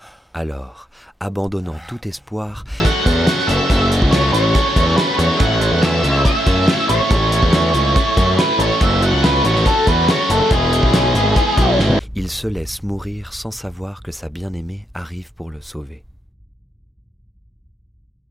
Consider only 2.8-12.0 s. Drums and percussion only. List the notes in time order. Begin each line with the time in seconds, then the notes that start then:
2.85 kick, closed hi-hat
3.06 kick, closed hi-hat
3.27 snare, closed hi-hat
3.39 snare
3.49 closed hi-hat
3.70 kick, closed hi-hat
3.92 closed hi-hat
4.02 kick
4.13 snare, closed hi-hat
4.34 closed hi-hat
4.55 kick, closed hi-hat
4.76 kick, closed hi-hat
4.98 snare, closed hi-hat
5.19 closed hi-hat
5.40 kick, closed hi-hat
5.61 closed hi-hat
5.83 snare, closed hi-hat
6.04 closed hi-hat
6.25 kick, closed hi-hat
6.47 kick, closed hi-hat
6.68 snare, closed hi-hat
6.89 closed hi-hat
7.11 kick, closed hi-hat
7.32 closed hi-hat
7.43 kick
7.53 snare, closed hi-hat
7.74 closed hi-hat
7.96 kick, closed hi-hat
8.17 kick, closed hi-hat
8.39 snare, closed hi-hat
8.60 closed hi-hat
8.81 kick, closed hi-hat
9.02 closed hi-hat
9.24 snare, closed hi-hat
9.45 closed hi-hat
9.56 snare
9.66 kick, closed hi-hat
9.87 kick, closed hi-hat
10.08 snare, closed hi-hat
10.30 closed hi-hat
10.51 kick, closed hi-hat
10.73 closed hi-hat
10.83 kick
10.94 snare, closed hi-hat
11.15 closed hi-hat
11.36 kick, closed hi-hat
11.58 kick, closed hi-hat
11.79 snare
11.90 high tom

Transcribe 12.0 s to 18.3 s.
il se laisse mourir sans savoir que sa bien-aimée arrive pour le sauver.